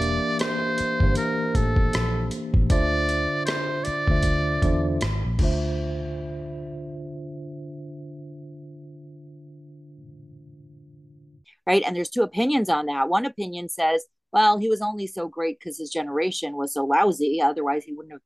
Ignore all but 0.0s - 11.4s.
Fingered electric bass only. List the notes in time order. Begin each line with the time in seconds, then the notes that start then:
Already playing: E1
0.80 muted fingered electric bass stroke
1.01 G1
1.56 A1
1.95 A#1
2.55 A1
2.71 D2
3.87 muted fingered electric bass stroke
4.09 D2
4.63 E2
5.02 G#1
5.25 A#1
5.40 D2